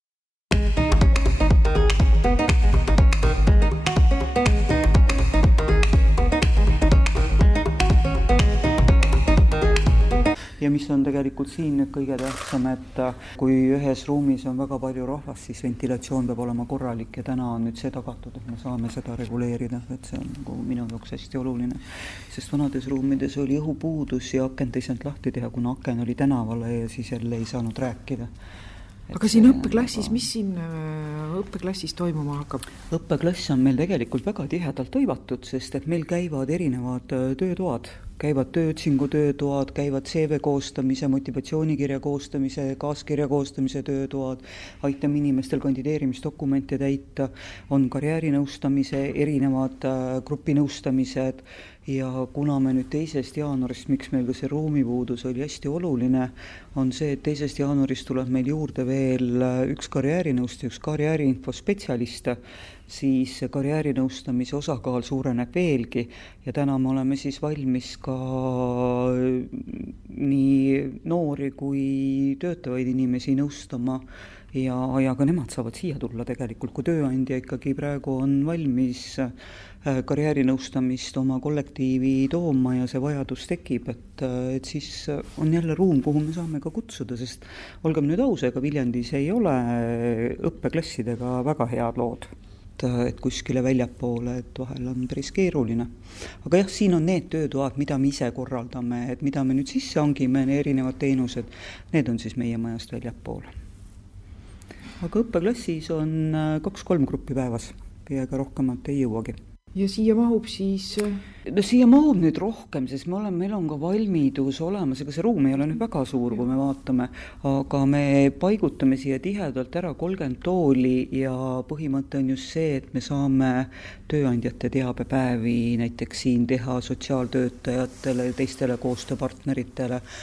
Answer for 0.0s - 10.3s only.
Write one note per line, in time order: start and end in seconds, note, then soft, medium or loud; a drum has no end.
0.51 0.64 G#1 medium
0.51 0.65 G#3 medium
0.51 finger snap medium
0.51 kick loud
0.51 djembe tone medium
0.51 low conga medium
0.67 muted conga soft
0.77 0.90 D#4 medium
0.77 djembe tone medium
0.77 high conga medium
0.77 low conga medium
0.91 1.10 G#1 medium
0.91 djembe slap medium
1.01 1.14 C#4 medium
1.01 kick loud
1.01 muted conga soft
1.01 djembe tone medium
1.01 high conga medium
1.16 1.34 G#1 medium
1.16 1.25 C#4 medium
1.16 finger snap medium
1.16 djembe slap medium
1.26 djembe slap medium
1.26 djembe tone medium
1.26 low conga medium
1.40 1.72 G#1 loud
1.40 1.46 D#4 medium
1.50 kick loud
1.50 muted conga soft
1.50 djembe tone medium
1.65 1.75 D#3 medium
1.65 djembe slap medium
1.75 2.21 G#1 medium
1.75 1.88 G#4 medium
1.75 high conga medium
1.75 djembe tone medium
1.90 finger snap medium
1.90 muted conga soft
2.00 2.13 C#4 medium
2.00 kick loud
2.00 djembe tone medium
2.15 high conga medium
2.24 2.36 F#1 medium
2.24 2.32 B3 medium
2.24 muted conga soft
2.24 djembe tone medium
2.39 2.44 D#4 medium
2.48 finger snap medium
2.48 kick loud
2.48 djembe tone medium
2.48 low conga medium
2.63 2.82 G#1 medium
2.63 2.69 G#3 medium
2.63 muted conga soft
2.73 high conga medium
2.73 djembe tone medium
2.73 low conga medium
2.88 3.06 G#1 medium
2.88 2.94 D#4 medium
2.88 djembe slap medium
2.98 3.11 C#4 medium
2.98 kick loud
2.98 muted conga soft
2.98 djembe tone medium
2.98 high conga loud
3.11 3.31 G#1 medium
3.11 finger snap medium
3.11 high conga medium
3.23 3.30 D#3 medium
3.23 djembe slap medium
3.23 djembe tone medium
3.23 low conga medium
3.37 3.68 G#1 loud
3.47 3.61 G#3 medium
3.47 kick loud
3.47 muted conga soft
3.47 djembe tone medium
3.62 3.67 D#4 loud
3.71 high conga medium
3.71 djembe tone medium
3.86 3.96 F#4 medium
3.86 finger snap medium
3.86 muted conga soft
3.86 high conga medium
3.96 kick loud
3.96 djembe tone medium
4.11 4.21 C#4 medium
4.20 muted conga soft
4.20 djembe tone medium
4.36 4.45 B3 medium
4.45 4.57 G#1 loud
4.45 4.59 G#3 medium
4.45 finger snap medium
4.45 kick loud
4.45 djembe tone medium
4.45 low conga medium
4.60 muted conga soft
4.69 4.83 D#4 medium
4.69 djembe tone medium
4.69 high conga medium
4.69 low conga medium
4.84 5.03 G#1 medium
4.84 djembe slap medium
4.94 5.08 C#4 medium
4.94 kick loud
4.94 muted conga soft
4.94 djembe tone medium
4.94 high conga loud
5.09 5.28 G#1 medium
5.09 5.18 C#4 medium
5.09 finger snap medium
5.09 djembe slap medium
5.09 high conga medium
5.18 djembe slap medium
5.18 djembe tone medium
5.18 low conga medium
5.33 5.65 G#1 loud
5.33 5.39 D#4 loud
5.43 kick loud
5.43 muted conga soft
5.43 djembe tone medium
5.58 5.68 D#3 medium
5.58 djembe slap medium
5.68 6.14 G#1 medium
5.68 5.82 G#4 medium
5.68 djembe tone medium
5.68 high conga medium
5.83 finger snap medium
5.83 muted conga soft
5.93 6.06 C#4 medium
5.93 kick loud
5.93 djembe tone medium
6.08 high conga medium
6.17 6.29 F#1 loud
6.17 6.25 B3 medium
6.17 muted conga soft
6.17 djembe tone loud
6.32 6.38 D#4 medium
6.42 finger snap medium
6.42 kick loud
6.42 djembe tone medium
6.42 low conga medium
6.57 6.75 G#1 medium
6.57 6.62 G#3 medium
6.57 muted conga medium
6.67 djembe tone medium
6.67 high conga medium
6.67 low conga medium
6.81 7.00 G#1 medium
6.81 6.87 D#4 medium
6.81 djembe slap medium
6.91 7.05 C#4 medium
6.91 kick loud
6.91 muted conga soft
6.91 djembe tone medium
6.91 high conga loud
7.06 7.24 G#1 medium
7.06 finger snap medium
7.06 high conga medium
7.15 7.24 D#3 medium
7.15 djembe slap medium
7.15 djembe tone medium
7.15 low conga medium
7.31 7.62 G#1 loud
7.39 7.54 G#3 medium
7.39 kick loud
7.39 muted conga soft
7.39 djembe tone medium
7.55 7.61 D#4 loud
7.66 djembe tone medium
7.66 high conga medium
7.80 8.16 G#1 medium
7.80 7.89 F#4 medium
7.80 finger snap medium
7.80 muted conga soft
7.80 high conga medium
7.90 kick loud
7.90 djembe tone loud
8.04 8.14 C#4 medium
8.04 high conga medium
8.15 8.26 F#1 medium
8.15 muted conga soft
8.15 djembe tone medium
8.29 8.37 G#1 medium
8.29 8.38 B3 medium
8.39 8.51 G#1 medium
8.39 8.52 G#3 medium
8.39 finger snap medium
8.39 kick loud
8.39 mid tom medium
8.39 djembe tone medium
8.39 low conga medium
8.54 muted conga soft
8.63 8.77 D#4 medium
8.63 high conga medium
8.63 djembe tone medium
8.63 low conga medium
8.78 8.97 G#1 medium
8.78 mid tom medium
8.78 djembe slap medium
8.88 9.01 C#4 medium
8.88 kick loud
8.88 muted conga soft
8.88 high conga medium
8.88 djembe tone medium
9.03 9.21 G#1 medium
9.03 9.12 C#4 medium
9.03 finger snap medium
9.03 djembe slap medium
9.03 high conga medium
9.13 djembe slap medium
9.13 djembe tone medium
9.13 low conga medium
9.27 9.59 G#1 loud
9.27 9.33 D#4 loud
9.37 kick loud
9.37 muted conga soft
9.37 djembe tone medium
9.52 9.62 D#3 medium
9.52 djembe slap medium
9.62 10.08 G#1 medium
9.62 9.75 G#4 medium
9.62 djembe tone medium
9.62 high conga medium
9.76 finger snap medium
9.76 muted conga soft
9.87 10.00 C#4 medium
9.87 kick loud
9.87 mid tom medium
9.87 djembe tone medium
10.01 high conga medium
10.11 10.23 F#1 medium
10.11 10.19 B3 medium
10.11 muted conga soft
10.11 djembe tone medium
10.25 10.31 D#4 medium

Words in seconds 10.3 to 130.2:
ja mis on tegelikult siin nüüd kõige tähtsam, et äh, kui ühes ruumis on väga palju rahvast, siis ventilatsioon peab olema korralik ja täna on nüüd see tagatud, et me saame seda reguleerida, et see on nagu minu jaoks hästi oluline, sest vanades ruumides oli õhupuudus ja akent ei saanud lahti teha, kuna aken oli tänavale ja siis jälle ei saanud rääkida Et aga siin õppeklassis, mis siin äh, õppeklassis toimuma hakkab? õppeklass on meil tegelikult väga tihedalt hõivatud, sest et meil käivad erinevad äh, töötoad, käivad tööotsingu töötoad, käivad CV koostamise, motivatsioonikirja koostamise, kaaskirja koostamise töötoad, aitame inimestel kandideerimisdokumente täita, on karjäärinõustamise, erinevad äh, grupinõustamised. Ja kuna me nüüd teisest jaanuarist, miks meil ka see ruumipuudus oli hästi oluline, on see, et teisest jaanuarist tuleb meil juurde veel üks karjäärinõustaja, üks karjääriinfo spetsialist, siis karjäärinõustamise osakaal suureneb veelgi ja täna me oleme siis valmis ka nii noori kui töötavaid inimesi nõustama ja, ja ka nemad saavad siia tulla tegelikult, kui tööandja ikkagi praegu on valmis äh, karjäärinõustamist oma kollektiivi tooma ja see vajadus tekib, et, äh, et siis on jälle ruum, kuhu me saame ka kutsuda, sest olgem nüüd aus, ega Viljandis ei ole õppeklassidega väga head lood et, et kuskile väljapoole, et vahel on päris keeruline. aga jah, siin on need töötoad, mida me ise korraldame, et mida me nüüd sisse hangime, erinevad teenused, need on siis meie majast väljapool aga õppeklassis on äh, kaks-kolm gruppi päevas ega rohkemat ei jõuagi. ja siia mahub siis äh, no siia mahub nüüd rohkem, sest me oleme, meil on ka valmidus olemas, ega see ruum ei ole nüüd väga suur, kui me vaatame, aga me paigutame siia tihedalt ära kolmkümmend tooli ja põhimõte on just see, et me saame tööandjate teabepäevi näiteks siin teha sotsiaaltöötajatele ja teistele koostööpartneritele,